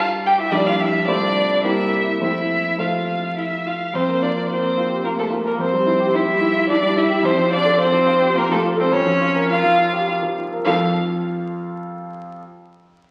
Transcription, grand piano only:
Already playing: G2 G3 D4 D5
0.51 A#1 G3 D4 D5
1.07 C2 A3 F4 C5
1.64 C2 A#3 G4 C5
2.20 F2 A3 A4 C5
2.78 F2 A3 A4 C5
3.94 F2
4.08 A#3
4.22 F4
4.36 A#4
4.50 F4
4.62 A#3
4.77 F4
4.89 G4
5.03 F4
5.16 A#3
5.30 F4
5.45 A#4
5.58 F2
5.72 G3
5.86 E4
6.00 G4
6.14 E4
6.27 G3
6.41 E4
6.55 F4
6.69 E4
6.82 G3
6.96 E4
7.10 G4
7.23 F2
7.37 F3
7.52 F4
7.66 A4
7.78 F4
7.92 F3
8.06 F4
8.22 G4
8.35 F4
8.50 F3
8.64 F4
8.77 A4
8.92 F2
9.06 F3
9.21 F4
9.35 A#4
9.50 F4
9.64 F3
9.78 F4
9.93 G4
10.08 F4
10.23 F3
10.38 F4
10.53 A#4
10.66 F2 F3 F4 A4 F5

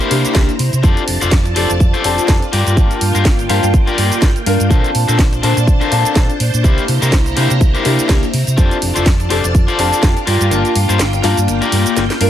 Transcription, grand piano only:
0.11 A#3 D4 E4 G4
0.35 A#3 D4 E4 G4
0.83 C4 D4 G4 A4
1.56 C4 D4 G4 A4
2.04 C4 D4 G4 A4
2.28 C4 D4 G4 A4
2.76 A#3 D4 F4 A5
3.49 A#3 D4 F4 A5
4.46 A#3 D4 F4 A#4
4.70 C4 D4 F4 A5
5.43 C4 D4 F4 A5
5.91 C4 D4 F4 A4
6.15 C4 D4 F4 A4
6.64 A#3 D4 E4 G4
7.37 A#3 D4 E4 G4
7.85 A#3 D4 E4 G4
8.09 A#3 D4 E4 G4
8.57 C4 D4 G4 A4
9.30 C4 D4 G4 A4
9.78 C4 D4 G4 A4
10.03 C4 D4 G4 A4
10.51 A#3 D4 F4 A5
11.24 A#3 D4 F4 A5
12.20 A#3 D4 F4 A#4

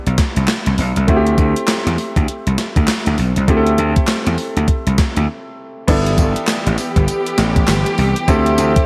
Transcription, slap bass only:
0.07 B1
0.37 C2
0.67 C2
0.78 B1
0.97 C2
1.08 D2
1.38 D2
1.87 E2
2.16 D2
2.47 C2
2.76 D2
3.07 D2
3.19 B1
3.37 C2
3.48 D2
3.78 D2
4.27 E2
4.57 D2
4.87 C2
5.17 D2
5.88 G1
6.18 G1
6.67 A1
6.96 G1
7.38 A1
7.68 G1
7.98 C2
8.28 D2
8.58 D2

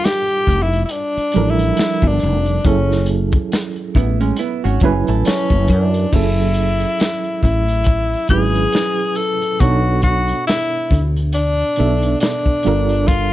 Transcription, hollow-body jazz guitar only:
3.96 B3 E4
4.21 G#3 C#4
4.39 B3 E4
4.64 C#4 F#4
4.84 C#4 G#4
5.08 E4 A4

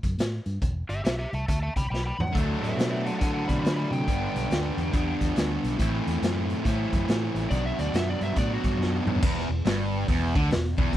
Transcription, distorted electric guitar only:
2.32 D3 F#3 A3 D4
3.20 D3 F#3 A3 D4
4.07 G2 D3 G3 B3 D4
4.92 G2 D3 G3 B3 D4
5.78 A2 E3 A3 C4 E4
6.64 A2 E3 A3 C4 E4
7.50 B2 F#3 B3 D4
8.37 B2 F#3 B3 D4
9.24 E2
9.50 E2
9.65 G2
10.08 E2
10.35 D3
10.50 E2
10.78 E2

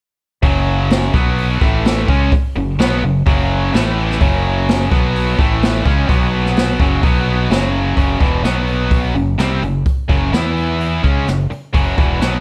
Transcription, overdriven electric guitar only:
0.43 F#2 C#3 F#3
1.13 B2 F#3 B3
1.61 A2 E3 A3
2.08 C#3 G#3 C#4
2.33 muted overdriven electric guitar stroke
2.56 F#2 C#3
2.79 B2 F#3 B3
3.02 F#2 C#3
3.27 F#2 C#3 F#3
3.74 A2 E3 A3
4.21 F#2 C#3 F#3
4.91 B2 F#3 B3
5.38 A2 E3 A3
5.85 C#3 G#3 C#4
6.08 B2 F#3 B3
6.79 F#2 C#3 F#3
7.03 B2 F#3 B3
7.50 F#2 C#3 F#3
7.97 F#2 C#3 F#3
8.21 E2 B2 E3
8.44 B2 F#3 B3
9.15 F#2 C#3
9.38 C3 G3 C4
9.62 F#2 C#3
10.08 F#2 C#3 F#3
10.32 E3 B3 E4
11.03 C#3 G#3 C#4
11.26 F#2 C#3
11.50 muted overdriven electric guitar stroke
11.73 F#2 C#3 F#3
11.97 E2 B2 E3
12.20 B2 F#3 B3

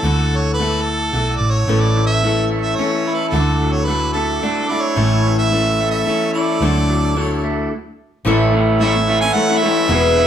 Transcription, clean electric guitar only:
1.69 A2
1.96 E3
2.24 E3
2.52 A3
2.79 C#4
3.07 E4
3.36 D3
3.62 F#3
3.88 F#3
4.15 A3
4.43 D4
4.70 E4
4.98 A2
5.27 E3
5.52 E3
5.81 A3
6.08 C#4
6.35 E4
6.63 D3
6.90 F#3
7.17 F#3
7.44 A3
8.25 A2 E3 A3 C#4 E4
8.53 E3 A3 C#4 E4
8.80 A2 E3 A3 C#4 E4
8.96 muted clean electric guitar stroke
9.07 E3 A3 C#4 E4
9.22 A3 C#4 E4
9.49 A3 C#4 E4
9.63 E3 A3 C#4 E4
9.89 E2 B2 E3 G#3 B3 E4
10.17 E3 G#3 B3 E4

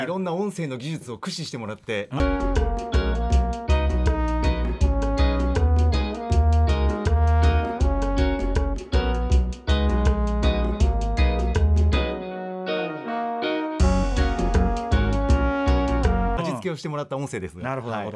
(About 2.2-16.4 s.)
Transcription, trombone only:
Already playing: C#4
2.58 A#3
2.95 G#3
3.16 A#3
3.70 D#4
4.07 D#4
4.82 C#4
5.57 B3
5.94 G#3
6.15 A#3
6.69 G#3
7.07 A#3
7.82 C#4
8.57 C#4
8.93 B3
9.69 G#3
10.81 A#3
11.56 G#3
11.94 F#3
13.07 A#3
13.43 D#4
13.81 C#4
14.12 B3
14.19 A#3
14.56 A#3
14.94 C#4
16.05 A#3

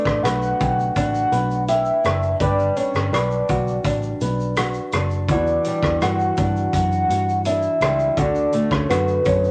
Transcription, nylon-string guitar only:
Already playing: A3 D4 B4
0.24 B4
0.59 G4
0.96 D4
1.32 B4
1.69 G4
2.04 D4
2.40 G3 B4
2.77 D4
3.13 B4
3.49 F#4
3.85 D4
4.21 B4
4.58 F#4
4.95 D4
5.30 E3 F#4
5.66 G3
6.02 F#4
6.38 D4
7.10 F#4
7.46 D4
7.82 G3
8.17 D3 F#4
8.54 A3
8.90 F#4
9.25 C#4

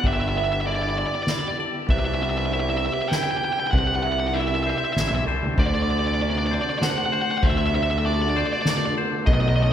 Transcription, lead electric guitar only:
0.06 E5
0.13 E5
0.21 E5
0.29 E5
0.38 E5
0.44 E5
0.53 E5
0.61 E5
0.67 D5
0.75 D5
0.82 D5
0.90 D5
0.98 D5
1.06 D5
1.15 D5
1.23 D5
1.31 D5
1.39 D5
1.48 D5
1.90 E5
1.99 E5
2.05 E5
2.14 E5
2.23 E5
2.30 E5
2.38 E5
2.46 E5
2.53 E5
2.60 E5
2.70 E5
2.77 E5
2.86 E5
2.93 E5
3.02 E5
3.08 E5 G5
3.16 G5
3.23 G5
3.31 G5
3.37 G5
3.45 G5
3.53 G5
3.60 G5
3.67 F#5 G5
3.79 F#5
3.87 F#5
3.96 F#5
4.03 F#5
4.12 F#5
4.20 F#5
4.28 F#5
4.34 E5
4.41 E5
4.48 E5
4.55 E5
4.64 E5
4.70 E5
4.78 E5
4.85 E5
4.93 E5
5.01 E5
5.09 E5
5.15 E5
5.59 D5
5.66 D5
5.75 D5
5.82 D5
5.90 D5
5.99 D5
6.07 D5
6.15 D5
6.22 D5
6.30 D5
6.38 D5
6.47 D5
6.54 D5
6.62 D5
6.70 D5
6.79 D5 F#5
6.90 F#5
6.98 F#5
7.06 F#5
7.14 F#5
7.22 F#5
7.31 F#5
7.38 F#5
7.43 E5
7.50 E5
7.58 E5
7.67 E5
7.75 E5
7.83 E5
7.91 E5
7.99 E5
8.06 D5
8.14 D5
8.22 D5
8.30 D5
8.38 D5
8.47 D5
8.53 D5
8.62 D5
8.70 D5
8.77 D5
8.86 D5
9.26 D#5
9.34 D#5
9.41 D#5
9.49 D#5
9.56 D#5
9.63 D#5

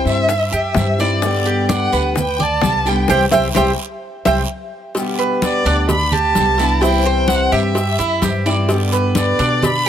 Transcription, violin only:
0.07 E5
0.55 E5
1.00 D5
1.71 F#5
2.18 G5
2.42 A5
2.88 G5
3.11 G5
3.33 G5
3.56 G5
4.27 G5
5.43 D5
5.90 B5
6.12 A5
6.80 G5
7.27 F#5
7.52 E5
9.17 D5
9.64 B5

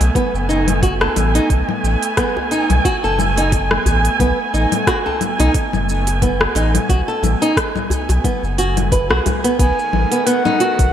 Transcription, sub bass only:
0.00 B1
0.34 F#1
1.16 A1
1.50 B1
1.84 A1
2.70 B1
3.04 F#1
3.86 A1
4.20 B1
4.54 A1
5.40 B1
5.73 F#1
6.55 A1
6.89 B1
7.23 A1
8.09 B1
8.43 F#1
9.10 B1
9.59 B1
9.93 A1
10.79 B1

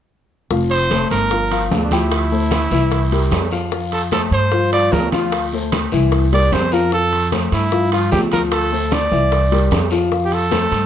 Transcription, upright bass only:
0.51 F1
1.11 G1
1.71 D2
2.71 C2
3.32 F2
4.31 G2
4.92 D2
5.92 C2
6.52 F2
7.52 G2
8.12 D2
9.11 C2
9.71 F2
10.71 G2

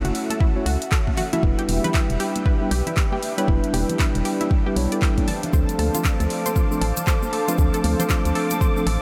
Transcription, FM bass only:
0.05 F#1
0.66 C#2
1.43 E1
1.69 E1
2.10 E1
2.71 B1
3.48 E1
3.74 E1
4.15 E1
4.76 B1
5.53 D2
5.79 D2
6.20 D2
6.82 A1
7.58 D2
7.84 D2
8.25 D2
8.87 A1

